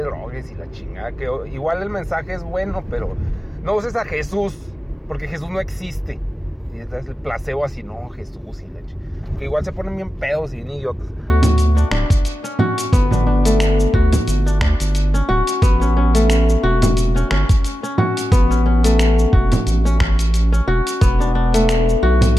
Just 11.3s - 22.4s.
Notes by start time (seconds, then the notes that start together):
Already playing: D2 A3 B3 D4 F#4
11.43 closed hi-hat, frame drum, cabasa
11.58 closed hi-hat, cabasa
11.77 D4, cabasa
11.91 D1 D4, finger snap
12.10 kick, closed hi-hat, cabasa
12.25 closed hi-hat, cabasa
12.44 C#4, cabasa
12.59 F#4, frame drum
12.78 closed hi-hat, cabasa
12.93 G1 B3, kick, closed hi-hat, cabasa
13.11 D4, frame drum, cabasa
13.27 D4
13.45 A3, closed hi-hat, cabasa
13.60 finger snap, closed hi-hat, cabasa
13.80 cabasa
13.94 D2 F#4, kick
14.12 closed hi-hat, frame drum, cabasa
14.28 G1, closed hi-hat, cabasa
14.46 D4, cabasa
14.61 D2 D4, finger snap, kick
14.80 G1, closed hi-hat, cabasa
14.95 closed hi-hat, cabasa
15.14 C#4, cabasa
15.29 D1 F#4
15.47 closed hi-hat, cabasa
15.62 A1 B3, kick, closed hi-hat, cabasa
15.81 C#4, cabasa
15.97 C#4
16.15 A3, closed hi-hat, cabasa
16.30 finger snap, closed hi-hat, cabasa
16.49 cabasa
16.63 E1 F#4
16.82 closed hi-hat, frame drum, cabasa
16.97 closed hi-hat, cabasa
17.16 C#4, cabasa
17.31 G1 C#4, finger snap
17.49 kick, closed hi-hat, cabasa
17.64 closed hi-hat, cabasa
17.83 C#4, cabasa
17.98 F#4, frame drum
18.17 closed hi-hat, cabasa
18.32 A1 B3, kick, closed hi-hat, cabasa
18.51 C#4, cabasa
18.66 C#4
18.84 A3, closed hi-hat, cabasa
18.99 finger snap, closed hi-hat, cabasa
19.19 cabasa
19.33 E1 F#4, kick
19.52 closed hi-hat, frame drum, cabasa
19.67 A1, closed hi-hat, cabasa
19.85 C#4, cabasa
20.00 C#4, finger snap, kick
20.19 closed hi-hat, cabasa
20.34 closed hi-hat, cabasa
20.52 C#4, cabasa
20.68 E1 F#4
20.87 closed hi-hat, cabasa
21.01 E1 B3, kick, closed hi-hat, cabasa
21.20 D4, cabasa
21.35 D4
21.54 A3, closed hi-hat, cabasa
21.69 finger snap, closed hi-hat, cabasa
21.89 cabasa
22.03 B1 F#4
22.21 closed hi-hat, frame drum, cabasa